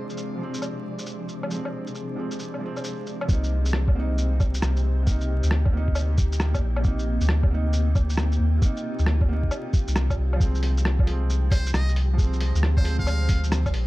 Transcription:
Already playing: felt piano C3 F3 G#3 C4, ambient pad C3 F3 G#3 C4 G#4 C5, synth texture D4 D5
0.10 shaker
0.17 shaker
0.35 felt piano C3 F3
0.40 felt piano G#3 C4
0.54 shaker
0.62 low woodblock, shaker
0.99 shaker
1.06 shaker
1.29 shaker
1.43 felt piano C3, low woodblock
1.49 felt piano F3 G#3, shaker
1.54 felt piano C4
1.65 low woodblock
1.87 shaker
1.95 shaker
2.16 felt piano C3 F3 G#3 C4
2.31 shaker
2.39 shaker
2.54 felt piano C3, low woodblock
2.60 felt piano F3 G#3
2.66 felt piano C4
2.77 low woodblock, shaker
2.84 shaker
3.07 shaker
3.21 felt piano C3, low woodblock
3.28 sub bass C2, felt piano A#3, ambient pad D#4, synth texture G4 G5, kick, shaker
3.32 felt piano D#4
3.37 ambient pad A#3
3.44 shaker
3.65 ambient pad G4, shaker
3.73 cross-stick
3.88 felt piano C3, kick, low woodblock
3.95 felt piano A#3
4.00 felt piano D#4
4.18 shaker
4.40 kick, low woodblock, shaker
4.54 shaker
4.62 sub bass C2, cross-stick, shaker
4.77 shaker
5.03 felt piano C3 A#3
5.07 felt piano D#4, kick, shaker
5.21 shaker
5.43 sub bass D2, shaker
5.51 cross-stick
5.65 felt piano C3, kick, low woodblock
5.73 felt piano A#3
5.77 felt piano D#4
5.88 kick
5.95 low woodblock, shaker
6.18 kick, shaker
6.32 shaker
6.40 cross-stick, shaker
6.54 kick, low woodblock, shaker
6.62 sub bass A#1
6.76 felt piano C3, low woodblock
6.82 felt piano A#3, ambient pad F4, kick, shaker
6.88 felt piano D#4
6.99 shaker
7.20 sub bass D2, shaker
7.29 cross-stick
7.43 felt piano C3, kick, low woodblock
7.50 felt piano A#3 D#4
7.73 shaker
7.95 kick, low woodblock, shaker
8.10 shaker
8.17 cross-stick, shaker
8.32 shaker
8.39 sub bass D#2
8.57 felt piano C3
8.62 felt piano A#3, kick, shaker
8.66 felt piano D#4
8.77 shaker
8.99 sub bass D2, shaker
9.06 cross-stick
9.21 felt piano C3, kick, low woodblock
9.29 felt piano A#3
9.33 felt piano D#4
9.43 kick
9.51 low woodblock, shaker
9.73 kick, shaker
9.87 sub bass C2, shaker
9.96 cross-stick, shaker
10.10 kick, low woodblock, shaker
10.17 sub bass C2
10.33 felt piano F3, low woodblock
10.39 sub bass C2, ambient pad F3, felt piano G#3, kick, shaker
10.44 felt piano C4
10.55 shaker
10.60 ambient pad G#3, open hi-hat
10.69 ambient pad C4
10.77 shaker
10.85 cross-stick
10.95 ambient pad C5
10.99 felt piano F3, kick, low woodblock
11.07 felt piano G#3, open hi-hat
11.11 felt piano C4
11.30 shaker
11.51 muted trumpet C5, kick, open hi-hat, low woodblock, shaker
11.67 shaker
11.73 sub bass C2, muted trumpet D#5, cross-stick, shaker
11.89 shaker
11.96 open hi-hat
12.13 felt piano F3
12.18 felt piano G#3 C4, kick, shaker
12.33 shaker
12.40 open hi-hat
12.55 sub bass D2, shaker
12.63 cross-stick
12.77 felt piano F3, muted trumpet C5, kick, low woodblock
12.84 felt piano G#3, open hi-hat
12.88 felt piano C4
12.99 muted trumpet F5, kick
13.07 low woodblock, shaker
13.29 kick, open hi-hat, shaker
13.44 shaker
13.52 cross-stick, shaker
13.66 kick, low woodblock, shaker
13.73 sub bass A#1, open hi-hat

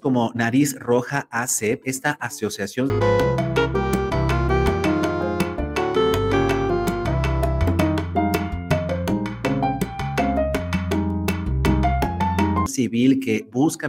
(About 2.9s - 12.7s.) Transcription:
Already playing: upright bass G#1, baritone saxophone B2, alto saxophone G#4
3.01 baritone saxophone F3, grand piano G#3 G#4 B4, alto saxophone B4, high conga, high timbale
3.19 upright bass C2, high bongo, low bongo, high conga, low timbale
3.38 grand piano E3 E4 E5, high conga, high timbale
3.56 baritone saxophone C#3, alto saxophone A#4, high bongo, high conga, high timbale, claves
3.74 baritone saxophone A#2, grand piano G3 G4 A#4, alto saxophone G4, high bongo, high conga
3.93 high bongo, high conga, high timbale
4.11 upright bass C2, baritone saxophone G2, grand piano E3 E4 E5, alto saxophone E4, high bongo, high timbale
4.29 baritone saxophone A#2, alto saxophone F4, high bongo, high conga, high timbale, claves
4.48 baritone saxophone A#2, grand piano E3 E4 E5, alto saxophone G4, high bongo, high conga
4.66 upright bass F2, high bongo, low bongo, high conga, high timbale, low timbale
4.84 baritone saxophone G#2, grand piano D#3 D#4 D#5, alto saxophone F4, high conga, high timbale, claves
5.02 grand piano D#3 D#4 D#5, high bongo, high conga, high timbale
5.20 grand piano G#3 G#4 C5, high conga
5.40 high bongo, high conga, high timbale, claves
5.58 upright bass D2, grand piano D3 D4 D5, high conga
5.76 baritone saxophone A2, alto saxophone F#4, high bongo, high conga, high timbale, claves
5.95 baritone saxophone C3, grand piano F#3 F#4 A4, alto saxophone A4, high conga, high timbale
6.13 upright bass G1, high bongo, low bongo, high conga
6.32 baritone saxophone A#2, grand piano C#3 C#4 C#5, alto saxophone G4, high timbale
6.49 high bongo, high conga, high timbale, claves
6.69 baritone saxophone A#2, grand piano F3 F4 G4, alto saxophone F4, high bongo, high conga
6.87 high bongo, high conga, high timbale
7.05 upright bass C2, baritone saxophone G2, grand piano E3 E4 E5, alto saxophone E4, high bongo, high timbale
7.24 high bongo, high conga, high timbale, claves
7.42 grand piano E3 E4 E5, high bongo, high conga
7.61 upright bass F2, high conga, high timbale, low timbale
7.67 low bongo
7.79 grand piano D#3 D#4 D#5, low bongo, high conga, high timbale, claves
7.98 high bongo, high timbale
8.15 grand piano G3 G#3 D#4 F5, high conga
8.34 high bongo, high conga, high timbale, claves
8.52 upright bass F2, high conga
8.71 grand piano D#5, high bongo, high conga, low conga, high timbale, claves
8.89 grand piano C5, high conga, high timbale
9.07 upright bass A#1, grand piano G3 G#3 D#4, high bongo, low bongo, high conga
9.26 high timbale
9.44 grand piano C#3 G#3 C4, high bongo, high conga, high timbale, claves
9.63 grand piano G5, high bongo, high conga
9.81 high bongo, high conga, high timbale
9.99 upright bass C#2, high bongo, high timbale
10.18 grand piano C#3 G#3 C4 F5, high bongo, high conga, high timbale, claves
10.36 grand piano D#5, high bongo, high conga
10.54 upright bass F2, high bongo, low bongo, high conga, high timbale
10.73 high conga, high timbale, claves
10.91 grand piano G3 G#3 D#4, high bongo, high conga, high timbale
11.10 high conga
11.28 high bongo, high conga, high timbale, claves
11.46 upright bass C2, high conga
11.65 grand piano G3 G#3 D#4, high bongo, high conga, low conga, high timbale, claves
11.83 grand piano F5, high conga, high timbale
12.02 upright bass F2, grand piano G#5, high bongo, low bongo, high conga, low timbale
12.20 grand piano A5, high conga, high timbale
12.38 grand piano G3 G#3 D#4 A#5, high bongo, high conga, high timbale, claves
12.56 grand piano C6, high bongo, high conga

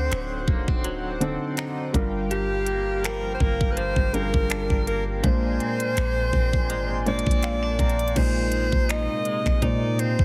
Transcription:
Already playing: felt piano D3 C4 D#4 F#4, clean electric guitar D3 C4, alto saxophone C5, analog synth pad C5 F#5 D6
0.11 808-style bass D1, clean electric guitar F#3, finger snap, closed hi-hat
0.48 808-style bass D1, clean electric guitar A#3, kick
0.68 clean electric guitar C4, kick
0.84 clean electric guitar F#3, closed hi-hat
1.20 felt piano D3 C4 D#4 A4, clean electric guitar C4, closed hi-hat
1.57 clean electric guitar D#4, finger snap, closed hi-hat
1.93 808-style bass G1, clean electric guitar G2, felt piano G3 D4 F4 A#4, analog synth pad A#4 F5 G5, kick, closed hi-hat
2.31 clean electric guitar G2, alto saxophone G4, closed hi-hat
2.66 clean electric guitar A#3, closed hi-hat
3.04 clean electric guitar F3, alto saxophone A#4, finger snap, closed hi-hat
3.35 alto saxophone C5
3.40 808-style bass G1, clean electric guitar A#3, alto saxophone A#4, kick
3.61 kick
3.71 alto saxophone B4
3.77 clean electric guitar F3, alto saxophone C5, closed hi-hat
3.96 808-style bass G1, kick
4.13 felt piano G3 D4 F4 G#4, clean electric guitar A#3, alto saxophone A#4, closed hi-hat
4.22 felt piano A#4
4.34 808-style bass G1, kick
4.50 clean electric guitar D4, finger snap, closed hi-hat
4.70 808-style bass G1, kick
4.87 clean electric guitar A#3, alto saxophone A#4, closed hi-hat
5.23 808-style bass A#1, felt piano A#2 G#3 D4 C5, clean electric guitar A#2, alto saxophone C5, analog synth pad D5 G#5 C6, kick, closed hi-hat
5.60 clean electric guitar C4, closed hi-hat
5.80 closed hi-hat
5.97 808-style bass A#1, clean electric guitar G#3, finger snap, closed hi-hat
6.33 808-style bass A#1, clean electric guitar C4, kick
6.53 kick
6.70 808-style bass G#1, clean electric guitar G#3, closed hi-hat
7.06 felt piano A#2 G#3 D4 C5, clean electric guitar A#3, alto saxophone D5, closed hi-hat
7.19 closed hi-hat
7.26 808-style bass A#1, clean electric guitar C4, kick
7.31 closed hi-hat
7.43 clean electric guitar C4, felt piano F5, finger snap, closed hi-hat
7.63 clean electric guitar D4
7.79 808-style bass A#1, clean electric guitar C4, felt piano A#5, kick, closed hi-hat
7.89 closed hi-hat
7.99 closed hi-hat
8.08 closed hi-hat
8.15 808-style bass A#1, felt piano A#2 G#3 D#4 C5, clean electric guitar A#2, analog synth pad C3 G#3 A#3 D#4, alto saxophone C5, kick, closed hi-hat, crash
8.52 clean electric guitar G#3, closed hi-hat
8.72 808-style bass A#1, kick
8.89 clean electric guitar D#4, synth pluck D#5, alto saxophone D#5, finger snap, closed hi-hat
9.25 clean electric guitar G#3, closed hi-hat
9.46 808-style bass A#1, finger snap, kick
9.62 felt piano A#2 G#3 D#4 C5, 808-style bass A#2, clean electric guitar D#4, alto saxophone D5, kick, closed hi-hat
9.99 clean electric guitar C4, alto saxophone C5, closed hi-hat
10.19 808-style bass D2, kick

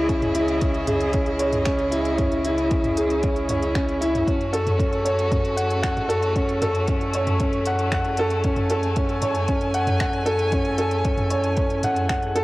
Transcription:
Already playing: sub bass C#2, string quartet C#3 C#4 E4 G#4 D#5, grand piano C#4 E4 G#4 C#5
0.08 grand piano C#4, kick, closed hi-hat
0.22 closed hi-hat, mid tom
0.35 grand piano E4, closed hi-hat
0.48 closed hi-hat
0.61 grand piano C#4, kick, closed hi-hat
0.74 closed hi-hat
0.87 grand piano G#4, closed hi-hat, mid tom
1.00 closed hi-hat
1.13 grand piano C#4, kick, closed hi-hat
1.26 closed hi-hat
1.39 grand piano C#5, closed hi-hat
1.53 closed hi-hat, mid tom
1.65 grand piano C#4, finger snap, kick, closed hi-hat
1.79 closed hi-hat
1.91 grand piano E4, closed hi-hat
2.05 closed hi-hat
2.18 grand piano C#4, kick, closed hi-hat, mid tom
2.32 closed hi-hat
2.45 grand piano E4, closed hi-hat
2.58 closed hi-hat
2.71 grand piano C#4, kick, closed hi-hat
2.84 closed hi-hat, mid tom
2.97 grand piano G#4, closed hi-hat
3.10 closed hi-hat
3.23 grand piano C#4, kick, closed hi-hat
3.36 closed hi-hat
3.49 grand piano C#5, closed hi-hat, mid tom
3.62 closed hi-hat
3.75 grand piano C#4, finger snap, kick, closed hi-hat
3.89 closed hi-hat
4.01 grand piano E4, closed hi-hat
4.15 closed hi-hat, mid tom
4.27 sub bass F#2, string quartet A3 F#4, grand piano C#4, kick, closed hi-hat
4.41 closed hi-hat
4.53 grand piano A4, closed hi-hat
4.67 closed hi-hat, mid tom
4.78 grand piano C#4, kick, closed hi-hat
4.93 closed hi-hat
5.05 grand piano C#5, closed hi-hat
5.19 closed hi-hat
5.31 grand piano C#4, kick, closed hi-hat, mid tom
5.45 closed hi-hat
5.57 grand piano F#5, closed hi-hat
5.70 closed hi-hat
5.83 grand piano F#5, finger snap, kick, closed hi-hat
5.97 closed hi-hat, mid tom
6.09 grand piano A4, closed hi-hat
6.22 closed hi-hat
6.35 grand piano C#4, kick, closed hi-hat
6.49 closed hi-hat
6.62 grand piano A4, closed hi-hat, mid tom
6.75 closed hi-hat
6.88 grand piano C#4, kick, closed hi-hat
7.01 closed hi-hat
7.13 grand piano C#5, closed hi-hat
7.27 closed hi-hat, mid tom
7.40 grand piano C#4, kick, closed hi-hat
7.53 closed hi-hat
7.66 grand piano F#5, closed hi-hat
7.79 closed hi-hat
7.92 grand piano F#5, finger snap, kick, closed hi-hat, mid tom
8.05 closed hi-hat
8.17 grand piano A4, closed hi-hat
8.30 closed hi-hat
8.43 grand piano C#4, string quartet G#5, kick, closed hi-hat
8.56 closed hi-hat, mid tom
8.70 grand piano A4, closed hi-hat
8.83 closed hi-hat
8.96 grand piano C#4, kick, closed hi-hat
9.09 closed hi-hat
9.22 grand piano C#5, closed hi-hat, mid tom
9.35 closed hi-hat
9.48 grand piano C#4, kick, closed hi-hat
9.61 closed hi-hat
9.74 grand piano F#5, closed hi-hat
9.87 closed hi-hat, mid tom
10.00 grand piano F#5, finger snap, kick, closed hi-hat
10.13 closed hi-hat
10.26 grand piano A4, closed hi-hat
10.39 closed hi-hat
10.52 grand piano C#4, kick, closed hi-hat, mid tom
10.65 closed hi-hat
10.78 grand piano A4, closed hi-hat
10.91 closed hi-hat
11.05 grand piano C#4, kick, closed hi-hat
11.18 closed hi-hat, mid tom
11.31 grand piano C#5, closed hi-hat
11.44 closed hi-hat
11.57 grand piano C#4, kick, closed hi-hat
11.70 closed hi-hat
11.83 grand piano F#5, closed hi-hat, mid tom
11.96 closed hi-hat
12.09 grand piano F#5, finger snap, kick, closed hi-hat
12.23 closed hi-hat
12.35 grand piano A4, closed hi-hat

